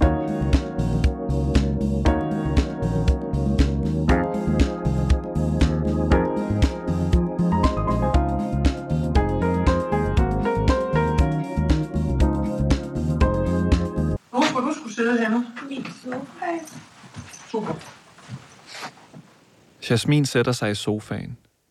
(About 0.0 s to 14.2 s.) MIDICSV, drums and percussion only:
0, 0, Header, 1, 2, 480
1, 0, Start_track
1, 0, Tempo, 507614
1, 16, Time_signature, 4, 2, 24, 8
1, 13393, End_track
2, 0, Start_track
2, 0, Title_t, "Drums"
2, 20, Note_on_c, 9, 42, 62
2, 21, Note_on_c, 9, 36, 105
2, 27, Note_on_c, 9, 62, 33
2, 27, Note_on_c, 9, 64, 73
2, 115, Note_off_c, 9, 42, 0
2, 116, Note_off_c, 9, 36, 0
2, 121, Note_off_c, 9, 62, 0
2, 121, Note_off_c, 9, 64, 0
2, 261, Note_on_c, 9, 46, 53
2, 263, Note_on_c, 9, 63, 83
2, 356, Note_off_c, 9, 46, 0
2, 357, Note_off_c, 9, 63, 0
2, 400, Note_on_c, 9, 63, 75
2, 494, Note_off_c, 9, 63, 0
2, 500, Note_on_c, 9, 42, 63
2, 501, Note_on_c, 9, 36, 120
2, 510, Note_on_c, 9, 62, 43
2, 514, Note_on_c, 9, 38, 122
2, 594, Note_off_c, 9, 42, 0
2, 596, Note_off_c, 9, 36, 0
2, 605, Note_off_c, 9, 62, 0
2, 609, Note_off_c, 9, 38, 0
2, 627, Note_on_c, 9, 62, 40
2, 722, Note_off_c, 9, 62, 0
2, 744, Note_on_c, 9, 64, 86
2, 747, Note_on_c, 9, 46, 86
2, 839, Note_off_c, 9, 64, 0
2, 841, Note_off_c, 9, 46, 0
2, 878, Note_on_c, 9, 64, 93
2, 973, Note_off_c, 9, 64, 0
2, 979, Note_on_c, 9, 42, 67
2, 983, Note_on_c, 9, 36, 125
2, 998, Note_on_c, 9, 62, 41
2, 1074, Note_off_c, 9, 42, 0
2, 1078, Note_off_c, 9, 36, 0
2, 1092, Note_off_c, 9, 62, 0
2, 1229, Note_on_c, 9, 46, 66
2, 1234, Note_on_c, 9, 63, 54
2, 1323, Note_off_c, 9, 46, 0
2, 1329, Note_off_c, 9, 63, 0
2, 1362, Note_on_c, 9, 63, 76
2, 1456, Note_off_c, 9, 63, 0
2, 1457, Note_on_c, 9, 42, 64
2, 1468, Note_on_c, 9, 36, 118
2, 1474, Note_on_c, 9, 38, 112
2, 1552, Note_off_c, 9, 42, 0
2, 1562, Note_off_c, 9, 36, 0
2, 1568, Note_off_c, 9, 38, 0
2, 1709, Note_on_c, 9, 63, 83
2, 1712, Note_on_c, 9, 46, 62
2, 1804, Note_off_c, 9, 63, 0
2, 1807, Note_off_c, 9, 46, 0
2, 1947, Note_on_c, 9, 42, 67
2, 1949, Note_on_c, 9, 36, 125
2, 1955, Note_on_c, 9, 62, 35
2, 1955, Note_on_c, 9, 64, 76
2, 2041, Note_off_c, 9, 42, 0
2, 2044, Note_off_c, 9, 36, 0
2, 2050, Note_off_c, 9, 62, 0
2, 2050, Note_off_c, 9, 64, 0
2, 2088, Note_on_c, 9, 62, 40
2, 2182, Note_off_c, 9, 62, 0
2, 2187, Note_on_c, 9, 46, 53
2, 2187, Note_on_c, 9, 63, 91
2, 2281, Note_off_c, 9, 46, 0
2, 2281, Note_off_c, 9, 63, 0
2, 2322, Note_on_c, 9, 63, 82
2, 2417, Note_off_c, 9, 63, 0
2, 2426, Note_on_c, 9, 42, 66
2, 2430, Note_on_c, 9, 36, 116
2, 2441, Note_on_c, 9, 38, 125
2, 2520, Note_off_c, 9, 42, 0
2, 2524, Note_off_c, 9, 36, 0
2, 2535, Note_off_c, 9, 38, 0
2, 2554, Note_on_c, 9, 62, 41
2, 2648, Note_off_c, 9, 62, 0
2, 2670, Note_on_c, 9, 64, 89
2, 2674, Note_on_c, 9, 46, 75
2, 2765, Note_off_c, 9, 64, 0
2, 2769, Note_off_c, 9, 46, 0
2, 2798, Note_on_c, 9, 64, 88
2, 2893, Note_off_c, 9, 64, 0
2, 2908, Note_on_c, 9, 42, 67
2, 2911, Note_on_c, 9, 36, 119
2, 3002, Note_off_c, 9, 42, 0
2, 3005, Note_off_c, 9, 36, 0
2, 3041, Note_on_c, 9, 62, 37
2, 3136, Note_off_c, 9, 62, 0
2, 3153, Note_on_c, 9, 63, 52
2, 3158, Note_on_c, 9, 46, 61
2, 3247, Note_off_c, 9, 63, 0
2, 3253, Note_off_c, 9, 46, 0
2, 3274, Note_on_c, 9, 63, 81
2, 3369, Note_off_c, 9, 63, 0
2, 3385, Note_on_c, 9, 62, 35
2, 3389, Note_on_c, 9, 42, 66
2, 3394, Note_on_c, 9, 36, 107
2, 3406, Note_on_c, 9, 38, 116
2, 3479, Note_off_c, 9, 62, 0
2, 3484, Note_off_c, 9, 42, 0
2, 3488, Note_off_c, 9, 36, 0
2, 3500, Note_off_c, 9, 38, 0
2, 3518, Note_on_c, 9, 62, 37
2, 3613, Note_off_c, 9, 62, 0
2, 3622, Note_on_c, 9, 63, 80
2, 3641, Note_on_c, 9, 38, 40
2, 3642, Note_on_c, 9, 46, 60
2, 3717, Note_off_c, 9, 63, 0
2, 3735, Note_off_c, 9, 38, 0
2, 3736, Note_off_c, 9, 46, 0
2, 3869, Note_on_c, 9, 36, 110
2, 3870, Note_on_c, 9, 42, 70
2, 3872, Note_on_c, 9, 64, 78
2, 3964, Note_off_c, 9, 36, 0
2, 3965, Note_off_c, 9, 42, 0
2, 3966, Note_off_c, 9, 64, 0
2, 4006, Note_on_c, 9, 62, 38
2, 4100, Note_off_c, 9, 62, 0
2, 4103, Note_on_c, 9, 63, 86
2, 4105, Note_on_c, 9, 46, 59
2, 4197, Note_off_c, 9, 63, 0
2, 4199, Note_off_c, 9, 46, 0
2, 4235, Note_on_c, 9, 63, 78
2, 4330, Note_off_c, 9, 63, 0
2, 4343, Note_on_c, 9, 42, 66
2, 4346, Note_on_c, 9, 36, 115
2, 4358, Note_on_c, 9, 38, 115
2, 4437, Note_off_c, 9, 42, 0
2, 4441, Note_off_c, 9, 36, 0
2, 4452, Note_off_c, 9, 38, 0
2, 4585, Note_on_c, 9, 64, 91
2, 4586, Note_on_c, 9, 46, 84
2, 4679, Note_off_c, 9, 64, 0
2, 4680, Note_off_c, 9, 46, 0
2, 4711, Note_on_c, 9, 64, 84
2, 4805, Note_off_c, 9, 64, 0
2, 4817, Note_on_c, 9, 42, 73
2, 4824, Note_on_c, 9, 36, 127
2, 4834, Note_on_c, 9, 62, 46
2, 4911, Note_off_c, 9, 42, 0
2, 4918, Note_off_c, 9, 36, 0
2, 4929, Note_off_c, 9, 62, 0
2, 4952, Note_on_c, 9, 62, 37
2, 5047, Note_off_c, 9, 62, 0
2, 5062, Note_on_c, 9, 46, 66
2, 5062, Note_on_c, 9, 63, 59
2, 5156, Note_off_c, 9, 46, 0
2, 5156, Note_off_c, 9, 63, 0
2, 5187, Note_on_c, 9, 63, 69
2, 5282, Note_off_c, 9, 63, 0
2, 5294, Note_on_c, 9, 42, 61
2, 5301, Note_on_c, 9, 62, 34
2, 5306, Note_on_c, 9, 36, 107
2, 5311, Note_on_c, 9, 38, 103
2, 5389, Note_off_c, 9, 42, 0
2, 5395, Note_off_c, 9, 62, 0
2, 5400, Note_off_c, 9, 36, 0
2, 5406, Note_off_c, 9, 38, 0
2, 5531, Note_on_c, 9, 63, 78
2, 5550, Note_on_c, 9, 38, 42
2, 5551, Note_on_c, 9, 46, 57
2, 5626, Note_off_c, 9, 63, 0
2, 5645, Note_off_c, 9, 38, 0
2, 5646, Note_off_c, 9, 46, 0
2, 5780, Note_on_c, 9, 42, 58
2, 5784, Note_on_c, 9, 36, 112
2, 5785, Note_on_c, 9, 64, 77
2, 5875, Note_off_c, 9, 42, 0
2, 5878, Note_off_c, 9, 36, 0
2, 5879, Note_off_c, 9, 64, 0
2, 5912, Note_on_c, 9, 62, 43
2, 6006, Note_off_c, 9, 62, 0
2, 6019, Note_on_c, 9, 63, 83
2, 6024, Note_on_c, 9, 46, 58
2, 6113, Note_off_c, 9, 63, 0
2, 6118, Note_off_c, 9, 46, 0
2, 6149, Note_on_c, 9, 63, 82
2, 6243, Note_off_c, 9, 63, 0
2, 6260, Note_on_c, 9, 42, 66
2, 6262, Note_on_c, 9, 36, 120
2, 6266, Note_on_c, 9, 62, 39
2, 6274, Note_on_c, 9, 38, 117
2, 6354, Note_off_c, 9, 42, 0
2, 6357, Note_off_c, 9, 36, 0
2, 6361, Note_off_c, 9, 62, 0
2, 6369, Note_off_c, 9, 38, 0
2, 6385, Note_on_c, 9, 62, 35
2, 6479, Note_off_c, 9, 62, 0
2, 6501, Note_on_c, 9, 46, 77
2, 6502, Note_on_c, 9, 64, 90
2, 6596, Note_off_c, 9, 46, 0
2, 6597, Note_off_c, 9, 64, 0
2, 6628, Note_on_c, 9, 64, 82
2, 6723, Note_off_c, 9, 64, 0
2, 6736, Note_on_c, 9, 42, 69
2, 6742, Note_on_c, 9, 36, 118
2, 6744, Note_on_c, 9, 62, 41
2, 6831, Note_off_c, 9, 42, 0
2, 6837, Note_off_c, 9, 36, 0
2, 6839, Note_off_c, 9, 62, 0
2, 6871, Note_on_c, 9, 62, 32
2, 6965, Note_off_c, 9, 62, 0
2, 6984, Note_on_c, 9, 46, 60
2, 6984, Note_on_c, 9, 63, 52
2, 7078, Note_off_c, 9, 63, 0
2, 7079, Note_off_c, 9, 46, 0
2, 7108, Note_on_c, 9, 63, 79
2, 7202, Note_off_c, 9, 63, 0
2, 7217, Note_on_c, 9, 42, 63
2, 7224, Note_on_c, 9, 36, 109
2, 7234, Note_on_c, 9, 38, 94
2, 7312, Note_off_c, 9, 42, 0
2, 7318, Note_off_c, 9, 36, 0
2, 7329, Note_off_c, 9, 38, 0
2, 7351, Note_on_c, 9, 62, 35
2, 7445, Note_off_c, 9, 62, 0
2, 7455, Note_on_c, 9, 63, 74
2, 7470, Note_on_c, 9, 38, 43
2, 7471, Note_on_c, 9, 46, 57
2, 7549, Note_off_c, 9, 63, 0
2, 7565, Note_off_c, 9, 38, 0
2, 7566, Note_off_c, 9, 46, 0
2, 7697, Note_on_c, 9, 42, 65
2, 7700, Note_on_c, 9, 36, 116
2, 7792, Note_off_c, 9, 42, 0
2, 7795, Note_off_c, 9, 36, 0
2, 7834, Note_on_c, 9, 42, 44
2, 7929, Note_off_c, 9, 42, 0
2, 7932, Note_on_c, 9, 63, 81
2, 7939, Note_on_c, 9, 46, 56
2, 8027, Note_off_c, 9, 63, 0
2, 8033, Note_off_c, 9, 46, 0
2, 8061, Note_on_c, 9, 42, 44
2, 8066, Note_on_c, 9, 63, 72
2, 8155, Note_off_c, 9, 42, 0
2, 8161, Note_off_c, 9, 63, 0
2, 8177, Note_on_c, 9, 36, 102
2, 8187, Note_on_c, 9, 38, 115
2, 8271, Note_off_c, 9, 36, 0
2, 8282, Note_off_c, 9, 38, 0
2, 8294, Note_on_c, 9, 42, 48
2, 8305, Note_on_c, 9, 62, 41
2, 8389, Note_off_c, 9, 42, 0
2, 8399, Note_off_c, 9, 62, 0
2, 8412, Note_on_c, 9, 46, 83
2, 8422, Note_on_c, 9, 64, 82
2, 8507, Note_off_c, 9, 46, 0
2, 8517, Note_off_c, 9, 64, 0
2, 8542, Note_on_c, 9, 64, 79
2, 8548, Note_on_c, 9, 42, 55
2, 8637, Note_off_c, 9, 64, 0
2, 8642, Note_off_c, 9, 42, 0
2, 8650, Note_on_c, 9, 42, 64
2, 8656, Note_on_c, 9, 36, 116
2, 8744, Note_off_c, 9, 42, 0
2, 8751, Note_off_c, 9, 36, 0
2, 8783, Note_on_c, 9, 42, 50
2, 8877, Note_off_c, 9, 42, 0
2, 8903, Note_on_c, 9, 46, 61
2, 8997, Note_off_c, 9, 46, 0
2, 9022, Note_on_c, 9, 42, 45
2, 9024, Note_on_c, 9, 63, 74
2, 9117, Note_off_c, 9, 42, 0
2, 9118, Note_off_c, 9, 63, 0
2, 9140, Note_on_c, 9, 36, 104
2, 9145, Note_on_c, 9, 38, 90
2, 9234, Note_off_c, 9, 36, 0
2, 9239, Note_off_c, 9, 38, 0
2, 9265, Note_on_c, 9, 42, 54
2, 9266, Note_on_c, 9, 62, 28
2, 9360, Note_off_c, 9, 42, 0
2, 9361, Note_off_c, 9, 62, 0
2, 9377, Note_on_c, 9, 63, 75
2, 9382, Note_on_c, 9, 46, 61
2, 9471, Note_off_c, 9, 63, 0
2, 9477, Note_off_c, 9, 46, 0
2, 9513, Note_on_c, 9, 42, 42
2, 9608, Note_off_c, 9, 42, 0
2, 9614, Note_on_c, 9, 42, 65
2, 9619, Note_on_c, 9, 36, 113
2, 9628, Note_on_c, 9, 62, 35
2, 9709, Note_off_c, 9, 42, 0
2, 9713, Note_off_c, 9, 36, 0
2, 9722, Note_off_c, 9, 62, 0
2, 9749, Note_on_c, 9, 62, 38
2, 9752, Note_on_c, 9, 42, 42
2, 9843, Note_off_c, 9, 62, 0
2, 9847, Note_off_c, 9, 42, 0
2, 9853, Note_on_c, 9, 63, 82
2, 9863, Note_on_c, 9, 46, 57
2, 9948, Note_off_c, 9, 63, 0
2, 9957, Note_off_c, 9, 46, 0
2, 9978, Note_on_c, 9, 42, 47
2, 9988, Note_on_c, 9, 63, 69
2, 10072, Note_off_c, 9, 42, 0
2, 10083, Note_off_c, 9, 63, 0
2, 10098, Note_on_c, 9, 36, 112
2, 10099, Note_on_c, 9, 62, 36
2, 10108, Note_on_c, 9, 38, 125
2, 10192, Note_off_c, 9, 36, 0
2, 10194, Note_off_c, 9, 62, 0
2, 10203, Note_off_c, 9, 38, 0
2, 10217, Note_on_c, 9, 42, 54
2, 10223, Note_on_c, 9, 62, 36
2, 10311, Note_off_c, 9, 42, 0
2, 10317, Note_off_c, 9, 62, 0
2, 10333, Note_on_c, 9, 64, 93
2, 10340, Note_on_c, 9, 46, 77
2, 10428, Note_off_c, 9, 64, 0
2, 10434, Note_off_c, 9, 46, 0
2, 10458, Note_on_c, 9, 64, 81
2, 10471, Note_on_c, 9, 42, 51
2, 10553, Note_off_c, 9, 64, 0
2, 10565, Note_off_c, 9, 42, 0
2, 10570, Note_on_c, 9, 42, 68
2, 10577, Note_on_c, 9, 62, 39
2, 10578, Note_on_c, 9, 36, 124
2, 10664, Note_off_c, 9, 42, 0
2, 10672, Note_off_c, 9, 36, 0
2, 10672, Note_off_c, 9, 62, 0
2, 10698, Note_on_c, 9, 62, 30
2, 10701, Note_on_c, 9, 42, 50
2, 10793, Note_off_c, 9, 62, 0
2, 10796, Note_off_c, 9, 42, 0
2, 10815, Note_on_c, 9, 46, 63
2, 10910, Note_off_c, 9, 46, 0
2, 10936, Note_on_c, 9, 63, 78
2, 10941, Note_on_c, 9, 42, 43
2, 11030, Note_off_c, 9, 63, 0
2, 11036, Note_off_c, 9, 42, 0
2, 11052, Note_on_c, 9, 62, 35
2, 11059, Note_on_c, 9, 36, 107
2, 11067, Note_on_c, 9, 38, 89
2, 11146, Note_off_c, 9, 62, 0
2, 11154, Note_off_c, 9, 36, 0
2, 11162, Note_off_c, 9, 38, 0
2, 11181, Note_on_c, 9, 62, 31
2, 11189, Note_on_c, 9, 42, 50
2, 11275, Note_off_c, 9, 62, 0
2, 11283, Note_off_c, 9, 42, 0
2, 11289, Note_on_c, 9, 63, 71
2, 11304, Note_on_c, 9, 46, 61
2, 11384, Note_off_c, 9, 63, 0
2, 11399, Note_off_c, 9, 46, 0
2, 11436, Note_on_c, 9, 42, 43
2, 11530, Note_off_c, 9, 42, 0
2, 11535, Note_on_c, 9, 62, 35
2, 11538, Note_on_c, 9, 36, 97
2, 11539, Note_on_c, 9, 42, 66
2, 11629, Note_off_c, 9, 62, 0
2, 11633, Note_off_c, 9, 36, 0
2, 11634, Note_off_c, 9, 42, 0
2, 11660, Note_on_c, 9, 62, 36
2, 11674, Note_on_c, 9, 42, 47
2, 11755, Note_off_c, 9, 62, 0
2, 11766, Note_on_c, 9, 63, 83
2, 11769, Note_off_c, 9, 42, 0
2, 11777, Note_on_c, 9, 46, 58
2, 11860, Note_off_c, 9, 63, 0
2, 11872, Note_off_c, 9, 46, 0
2, 11893, Note_on_c, 9, 42, 44
2, 11899, Note_on_c, 9, 63, 70
2, 11988, Note_off_c, 9, 42, 0
2, 11994, Note_off_c, 9, 63, 0
2, 12013, Note_on_c, 9, 36, 102
2, 12021, Note_on_c, 9, 38, 122
2, 12108, Note_off_c, 9, 36, 0
2, 12115, Note_off_c, 9, 38, 0
2, 12135, Note_on_c, 9, 42, 57
2, 12135, Note_on_c, 9, 62, 38
2, 12229, Note_off_c, 9, 62, 0
2, 12230, Note_off_c, 9, 42, 0
2, 12246, Note_on_c, 9, 64, 80
2, 12254, Note_on_c, 9, 46, 81
2, 12341, Note_off_c, 9, 64, 0
2, 12348, Note_off_c, 9, 46, 0
2, 12371, Note_on_c, 9, 64, 84
2, 12387, Note_on_c, 9, 42, 56
2, 12466, Note_off_c, 9, 64, 0
2, 12482, Note_off_c, 9, 42, 0
2, 12486, Note_on_c, 9, 42, 71
2, 12491, Note_on_c, 9, 36, 117
2, 12491, Note_on_c, 9, 62, 39
2, 12580, Note_off_c, 9, 42, 0
2, 12586, Note_off_c, 9, 36, 0
2, 12586, Note_off_c, 9, 62, 0
2, 12614, Note_on_c, 9, 42, 55
2, 12619, Note_on_c, 9, 62, 31
2, 12709, Note_off_c, 9, 42, 0
2, 12713, Note_off_c, 9, 62, 0
2, 12730, Note_on_c, 9, 46, 68
2, 12825, Note_off_c, 9, 46, 0
2, 12848, Note_on_c, 9, 63, 64
2, 12852, Note_on_c, 9, 42, 44
2, 12943, Note_off_c, 9, 63, 0
2, 12946, Note_off_c, 9, 42, 0
2, 12971, Note_on_c, 9, 36, 109
2, 12975, Note_on_c, 9, 38, 99
2, 13066, Note_off_c, 9, 36, 0
2, 13069, Note_off_c, 9, 38, 0
2, 13099, Note_on_c, 9, 42, 49
2, 13193, Note_off_c, 9, 42, 0
2, 13204, Note_on_c, 9, 63, 73
2, 13214, Note_on_c, 9, 46, 57
2, 13298, Note_off_c, 9, 63, 0
2, 13309, Note_off_c, 9, 46, 0
2, 13345, Note_on_c, 9, 42, 42
2, 13393, Note_off_c, 9, 42, 0
2, 13393, End_track
0, 0, End_of_file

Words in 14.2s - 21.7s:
Hvor hvor du skulle sidde henne? Super. Jasmin sætter sig i sofaen,